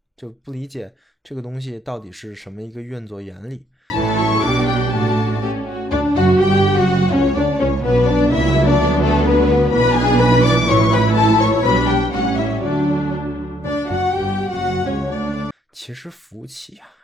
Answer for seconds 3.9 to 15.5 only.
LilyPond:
<<
  \new Staff \with { instrumentName = "Violin section" } { \time 2/4 \key d \major \tempo 4 = 125 a''8 cis'''8 d'''8 g''8 | a''4 r4 | d''8 fis''8 g''8. fis''16~ | fis''8 cis''8 d''8 cis''8 |
b'8 d''8 e''8. d''16~ | d''8 a'8 b'4 | b''8 gis''8 b''8 d'''8 | cis'''8 b''8 a''8 cis'''8 |
b''8 g''8 fis''8 e''8 | d''4 r4 | d'8 fis'8 g'8. fis'16~ | fis'8 cis'8 d'4 | }
  \new Staff \with { instrumentName = "Violin section" } { \time 2/4 \key d \major <a' cis''>4 <g' d''>4 | <fis' d''>4 g'8 fis'8 | d'8 fis'8 g'8. fis'16~ | fis'8 cis'8 d'8 cis'8 |
b8 d'8 e'8. d'16~ | d'8 a8 b4 | b'8 gis'8 b'8 d''8 | cis''8 b'8 a'8 cis''8 |
b'8 g'8 fis'8 e'8 | d'4 r4 | d''8 fis''8 g''8. fis''16~ | fis''8 cis''8 d''4 | }
  \new Staff \with { instrumentName = "Viola section" } { \time 2/4 \key d \major << { e'4 d'4 | d'4 cis'8 r8 | d'8 fis'8 g'8. fis'16~ | fis'8 cis'8 d'8 cis'8 |
d'4 ais4 | b2 | d'2 | e'2 |
d'4 cis'4 | d'4. r8 | d'8 fis'8 g'8. fis'16~ | fis'8 cis'8 d'4 | } \\ { e8 fis8 g4 | a4 a8 r8 | r2 | r2 |
fis2~ | fis2 | e2~ | e2 |
g4 g4 | fis4. r8 | r2 | r2 | } >> }
  \new Staff \with { instrumentName = "Cello section" } { \clef bass \time 2/4 \key d \major a,4 b,4 | a,4. r8 | d,8 fis,8 g,8. fis,16~ | fis,8 cis,8 d,8 cis,8 |
b,4 cis4 | d2 | b,2 | a,2 |
b,4 a,4 | d4. r8 | d,8 fis,8 g,8. fis,16~ | fis,8 cis,8 d,4 | }
  \new Staff \with { instrumentName = "Double bass section" } { \clef bass \time 2/4 \key d \major a,,4 b,,4 | a,,4. r8 | d,8 fis,,8 g,,8. fis,,16~ | fis,,8 cis,8 d,8 cis,8 |
b,,4 cis,4 | d,2 | b,,2 | a,,2 |
b,,4 a,,4 | d,4. r8 | d,8 fis,,8 g,,8. fis,,16~ | fis,,8 cis,8 d,4 | }
>>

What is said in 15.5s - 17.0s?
其实服务器啊，